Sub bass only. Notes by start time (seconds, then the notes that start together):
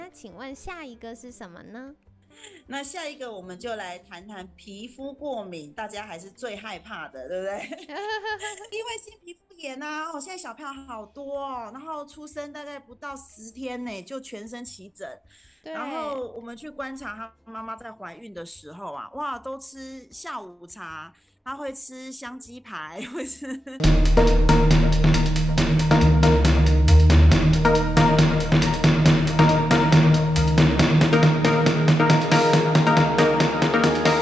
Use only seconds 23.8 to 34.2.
23.84 D#1
24.49 D#1
25.14 D#1
26.01 C#2
26.88 D#2
27.32 D#1
27.97 D#1
28.62 D#1
29.49 D#1
30.36 C#2
30.79 D#1
31.44 D#1
32.10 D#1
32.97 C#2
33.84 D#2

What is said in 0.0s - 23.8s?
那请问下一个是什么呢？那下一个我们就来谈谈皮肤过敏，大家还是最害怕的，对不对？因为性皮肤炎啊，哦，现在小朋友好多哦，然后出生大概不到十天呢，就全身起疹。然后我们去观察他妈妈在怀孕的时候啊，哇，都吃下午茶，他会吃香鸡排，会吃